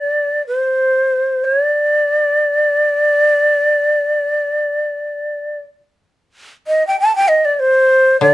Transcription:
Already playing: D5
0.47 C5
1.45 C#5
1.63 D5
6.67 D#5
6.87 G5
7.00 A5
7.16 G5
7.28 D#5
7.45 D5
7.60 C5
8.21 D3 D5

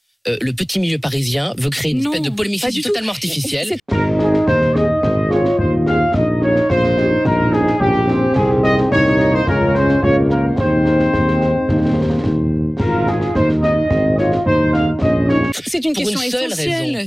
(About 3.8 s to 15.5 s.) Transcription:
3.91 G#1 D#4 A#4, concert bass drum, snare, crash
4.18 C4 D#4 G#4, snare
4.34 snare
4.46 D#2 C5, concert bass drum, snare
4.62 snare
4.74 C4 D#4 G#4 D#5, snare
5.02 G#1 C4, concert bass drum, snare
5.30 C4 D#4 F4 G#4 C#5, snare
5.45 snare
5.58 D#2 C5, concert bass drum
5.86 C4 D#4 G#4 F5, snare
6.14 A#1 D#4 D#5, concert bass drum, snare
6.41 C#4 D#4 G4 C#5, snare
6.56 snare
6.69 A#1 F4 C5, concert bass drum, snare
6.84 snare
6.97 C#4 D#4 G4, snare
7.25 A#1 A#4, concert bass drum, snare
7.52 C#4 D#4 G4 G#4, snare
7.67 snare
7.80 A#1 C#4 G4, concert bass drum
8.08 C4 C#4 D#4 G4, snare
8.35 C2 C4 D#4 G#4, concert bass drum, snare, crash
8.63 D#5, snare
8.78 snare
8.90 C2 A#3 D#4 G4 C#5, concert bass drum, snare
9.06 snare
9.20 snare
9.34 C5
9.47 C#2 G#3 C#4 F4 A#4, concert bass drum, snare
9.75 C5, snare
9.89 snare
10.02 C#2 G#3 A#3 C#4 F4 C#5, concert bass drum
10.30 A#4, snare
10.57 D#2 G#3 C4 D#4 C5, concert bass drum, snare
10.86 snare
10.99 snare
11.13 D#2, concert bass drum, snare
11.28 snare
11.41 snare
11.68 D#2 G3 A#3 D#4, concert bass drum, snare
12.24 D#2, concert bass drum, snare
12.79 G#1 F4 A#4, concert bass drum, snare, crash
13.07 G#3 C4 D#4 G#4, snare
13.21 snare
13.34 D#2 D#4 C5, concert bass drum, snare
13.49 snare
13.62 G#3 C4 D#4 D#5, snare
13.89 G#1 C4, concert bass drum, snare
14.17 G#3 C4 D#4 F4 C#5, snare
14.32 snare
14.45 D#2 D#4 C5, concert bass drum
14.73 G#3 C4 D#4 F5, snare
15.01 A#1 C#4 D#5, concert bass drum, snare
15.28 G3 C#4 D#4 C#5, snare
15.43 snare

